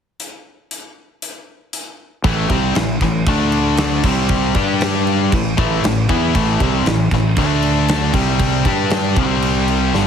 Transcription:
0.20 closed hi-hat
0.71 closed hi-hat
1.22 closed hi-hat
1.73 closed hi-hat
2.24 fingered electric bass A1, distorted electric guitar A2 E3 A3, kick, crash
2.49 fingered electric bass C2, distorted electric guitar C3 G3 C4, kick, crash
2.75 fingered electric bass A1, distorted electric guitar A2 E3, snare, crash
3.01 fingered electric bass A1, distorted electric guitar A2 E3, kick, snare, crash
3.27 fingered electric bass D2, distorted electric guitar D3 A3 D4, kick, crash
3.52 crash
3.77 snare, crash
4.03 fingered electric bass C2, distorted electric guitar C3 G3 C4, kick, crash
4.29 kick, crash
4.54 fingered electric bass G2, distorted electric guitar G3 D4 G4, kick, crash
4.81 snare, crash
5.07 crash
5.32 fingered electric bass A1, distorted electric guitar A2 E3, kick, crash
5.58 fingered electric bass A1, distorted electric guitar A2 E3 A3, kick, crash
5.83 fingered electric bass A1, distorted electric guitar A2 E3, snare, crash
6.09 fingered electric bass E2, distorted electric guitar E3 B3 E4, kick, crash
6.34 fingered electric bass A1, distorted electric guitar A2 E3 A3, kick, crash
6.60 fingered electric bass C2, distorted electric guitar C3 G3 C4, kick, crash
6.86 fingered electric bass A1, distorted electric guitar A2 E3, snare, crash
7.11 fingered electric bass A1, distorted electric guitar A2 E3, kick, snare, crash
7.36 fingered electric bass D2, distorted electric guitar D3 A3 D4, kick, crash
7.62 crash
7.88 snare, crash
8.14 fingered electric bass C2, distorted electric guitar C3 G3 C4, kick, crash
8.39 kick, crash
8.65 fingered electric bass G2, distorted electric guitar G3 D4 G4, kick, crash
8.90 snare, crash
9.16 fingered electric bass C2, distorted electric guitar C3 G3 C4, kick, crash
9.42 crash
9.68 crash
9.94 fingered electric bass G1, distorted electric guitar G2 D3 G3, snare

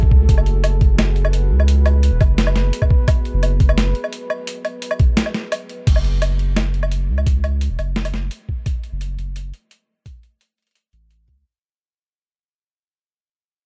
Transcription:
Already playing: sub bass A1, ambient pad F#4 G#4 A4
0.03 kick
0.11 sub bass C#2, kick
0.29 sub bass F#1, ambient pad B4, kick, closed hi-hat
0.38 low woodblock
0.46 closed hi-hat
0.64 closed hi-hat, low woodblock
0.81 kick, closed hi-hat
0.98 snare, closed hi-hat, low woodblock
1.16 closed hi-hat
1.25 low woodblock
1.33 closed hi-hat
1.51 sub bass C#2
1.60 low woodblock
1.68 closed hi-hat
1.86 closed hi-hat, low woodblock
2.03 closed hi-hat
2.12 sub bass E1
2.21 sub bass F#1, kick, closed hi-hat, low woodblock
2.38 snare, closed hi-hat
2.47 low woodblock
2.55 sub bass F#1, snare, closed hi-hat
2.73 closed hi-hat
2.82 kick, low woodblock
2.91 kick
3.08 kick, closed hi-hat, low woodblock
3.25 closed hi-hat
3.34 sub bass F#1
3.43 closed hi-hat, low woodblock
3.60 sub bass F#1, kick, closed hi-hat
3.69 low woodblock
3.78 snare, closed hi-hat
3.95 closed hi-hat
4.04 low woodblock
4.13 closed hi-hat
4.30 low woodblock
4.47 closed hi-hat
4.65 closed hi-hat, low woodblock
4.82 closed hi-hat
4.91 low woodblock
4.99 kick, closed hi-hat
5.17 snare, closed hi-hat
5.26 low woodblock
5.34 snare, closed hi-hat
5.52 closed hi-hat, low woodblock
5.69 closed hi-hat
5.87 sub bass F#1, kick, closed hi-hat, crash
5.96 low woodblock
6.04 closed hi-hat
6.22 closed hi-hat, low woodblock
6.39 closed hi-hat
6.56 snare, closed hi-hat, low woodblock
6.74 closed hi-hat
6.83 low woodblock
6.92 closed hi-hat
7.09 sub bass C#2
7.18 low woodblock
7.26 kick, closed hi-hat
7.44 closed hi-hat, low woodblock
7.61 closed hi-hat
7.70 sub bass E1
7.79 sub bass F#1, closed hi-hat, low woodblock
7.96 snare
8.05 closed hi-hat, low woodblock
8.13 sub bass F#1, snare, closed hi-hat
8.31 closed hi-hat
8.49 kick
8.66 kick, closed hi-hat
8.84 closed hi-hat
8.92 sub bass F#1
9.01 closed hi-hat
9.18 sub bass F#1, closed hi-hat
9.36 closed hi-hat
9.54 closed hi-hat
9.71 closed hi-hat
10.06 kick, closed hi-hat
10.23 closed hi-hat
10.41 closed hi-hat
10.58 closed hi-hat
10.62 closed hi-hat
10.67 closed hi-hat
10.71 closed hi-hat
10.75 closed hi-hat
10.93 sub bass A1, closed hi-hat
11.11 closed hi-hat
11.28 sub bass C#2, kick, closed hi-hat

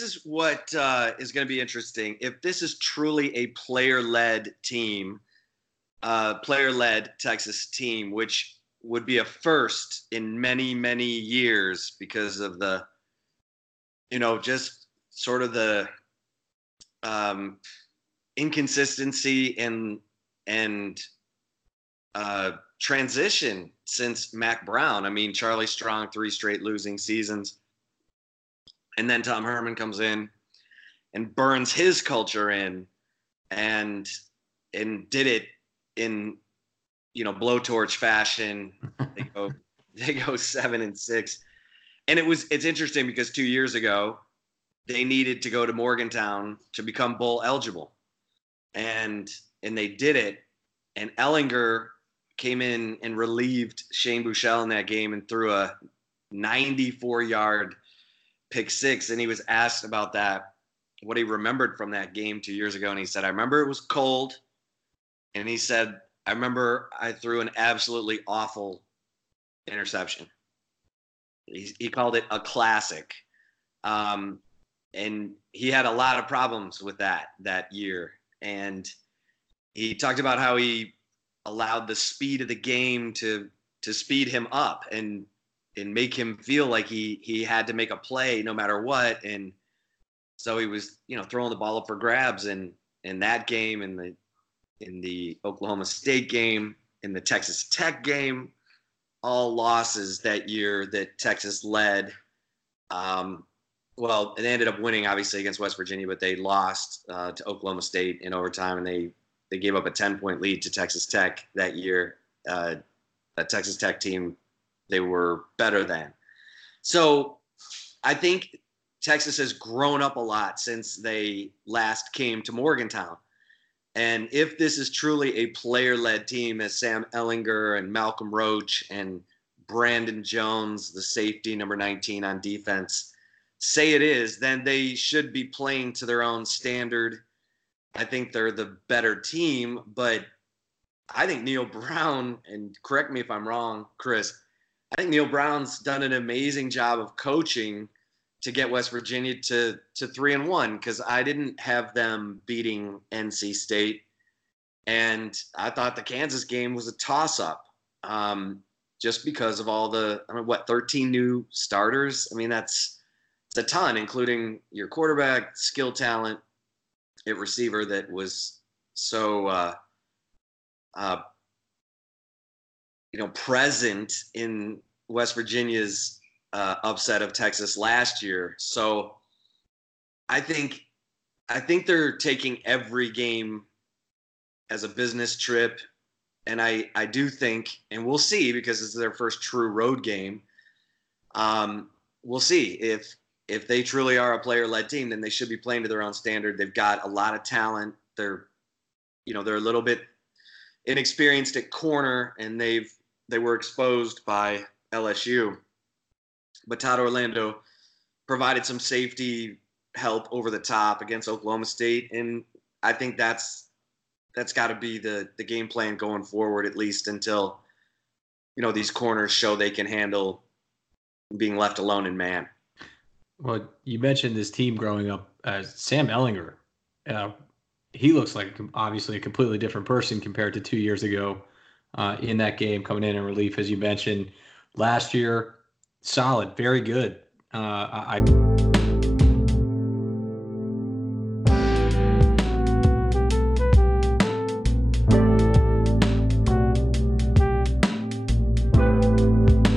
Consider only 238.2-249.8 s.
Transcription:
Already playing: fingered electric bass A1, synth keys A2 A3 C4 G4 A4
238.27 kick, closed hi-hat
238.58 closed hi-hat
238.74 snare, closed hi-hat
239.03 closed hi-hat
239.19 fingered electric bass B1, kick, snare, closed hi-hat
239.48 closed hi-hat
241.45 fingered electric bass A1, synth keys A2 A3 C4, flugelhorn G4, kick, closed hi-hat, crash
241.50 synth keys G3 B4
241.76 closed hi-hat
241.91 flugelhorn G4, closed hi-hat
242.21 kick, closed hi-hat
242.39 flugelhorn F#4, snare, closed hi-hat
242.67 closed hi-hat
242.83 fingered electric bass B1, kick, closed hi-hat
243.12 flugelhorn G4, closed hi-hat
243.30 flugelhorn A4, closed hi-hat
243.56 flugelhorn B4, closed hi-hat
243.73 flugelhorn G4, kick, closed hi-hat
244.03 closed hi-hat
244.20 flugelhorn A4, snare, closed hi-hat
244.49 closed hi-hat
244.65 fingered electric bass A#1, closed hi-hat
244.94 closed hi-hat
245.08 fingered electric bass A1, synth keys A2 A3 C4, flugelhorn A4, closed hi-hat
245.12 synth keys G4 D5
245.39 closed hi-hat
245.54 kick, closed hi-hat
245.86 closed hi-hat
246.02 snare, closed hi-hat
246.30 closed hi-hat
246.46 fingered electric bass B1, flugelhorn F#4, closed hi-hat
246.75 closed hi-hat
246.94 closed hi-hat
247.19 closed hi-hat
247.36 flugelhorn G4, kick, closed hi-hat
247.66 closed hi-hat
247.83 snare, closed hi-hat
248.11 closed hi-hat
248.28 fingered electric bass A#1, closed hi-hat
248.57 closed hi-hat
248.73 fingered electric bass A1, synth keys A2 A3 C4, kick, closed hi-hat
248.78 synth keys G4 B4
249.02 closed hi-hat
249.18 closed hi-hat
249.48 kick, closed hi-hat
249.65 snare, closed hi-hat

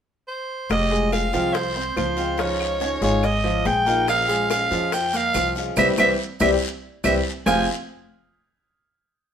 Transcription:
0.28 soprano saxophone C5
0.69 upright bass F1, steel-string acoustic guitar C3 F3 G#3 C4 F4, soprano saxophone D#5, high bongo, long guiro, claves
0.91 grand piano G#3 G#4, high bongo
1.11 steel-string acoustic guitar F3 G#3 C4 F4, soprano saxophone F5, high bongo, short guiro, claves
1.33 upright bass C2, grand piano F3 F4, steel-string acoustic guitar F3 G#3 C4 F4, high bongo, short guiro
1.54 soprano saxophone C5, muted steel-string acoustic guitar stroke, high bongo, long guiro
1.76 grand piano C4 C5, high bongo
1.96 upright bass C#2, grand piano F3 F4, soprano saxophone C5, high bongo, low bongo, short guiro, claves
2.17 steel-string acoustic guitar F3 G#3 C4 F4, short guiro
2.38 steel-string acoustic guitar C#3 F3 G#3 D#4 F4, grand piano F3 F4, soprano saxophone C#5, high bongo, long guiro
2.60 high bongo, claves
2.80 steel-string acoustic guitar F3 G#3 D#4 F4, grand piano C#4 C#5, high bongo, short guiro
3.01 upright bass G#1, steel-string acoustic guitar F3 G#3 D#4 F4, grand piano G#3 G#4, soprano saxophone C#5, high bongo, short guiro
3.23 soprano saxophone D#5, muted steel-string acoustic guitar stroke, high bongo, long guiro, claves
3.44 grand piano F3 F4, high bongo
3.65 upright bass A#1, grand piano G#3 G#4, soprano saxophone G5, high bongo, low bongo, short guiro
3.86 steel-string acoustic guitar F3 G#3 D#4 F4, grand piano A#3 A#4, short guiro
4.07 steel-string acoustic guitar F3 G#3 C#4 F4, soprano saxophone F5, high bongo, long guiro, claves, maracas
4.28 grand piano G#3 G#4, high bongo, maracas
4.50 steel-string acoustic guitar F3 G#3 C#4 F4, soprano saxophone F5, high bongo, short guiro, claves, maracas
4.71 upright bass F2, grand piano F3 F4, steel-string acoustic guitar G#3 C#4 F4, high bongo, short guiro, maracas
4.92 soprano saxophone G5, muted steel-string acoustic guitar stroke, high bongo, long guiro, maracas
5.13 grand piano A#3 A#4, soprano saxophone F5, high bongo, maracas
5.34 upright bass C2, grand piano F3 F4, high bongo, low bongo, short guiro, claves, maracas
5.55 steel-string acoustic guitar G#3 C#4 F4, short guiro, maracas
5.76 upright bass C2, steel-string acoustic guitar E3 G3 C4, grand piano G3 C4 E4, soprano saxophone E5, low bongo, long guiro, claves, maracas
5.97 upright bass C2, steel-string acoustic guitar E3 G3 C4, grand piano G3 C4 E4, soprano saxophone E5, low bongo, long guiro, claves, maracas
6.40 upright bass C2, steel-string acoustic guitar E3 G3 C4, grand piano G3 C4 E4, soprano saxophone E5, low bongo, long guiro, claves, maracas
7.04 upright bass C2, steel-string acoustic guitar E3 G3 C4, grand piano G3 C4 E4, soprano saxophone E5, low bongo, long guiro, claves, maracas
7.46 upright bass F1, steel-string acoustic guitar F2 C3 F3 G#3 C4 F4, grand piano F3 C4 F4 G#4 C5 F5, soprano saxophone G#5, low bongo, long guiro, claves, maracas

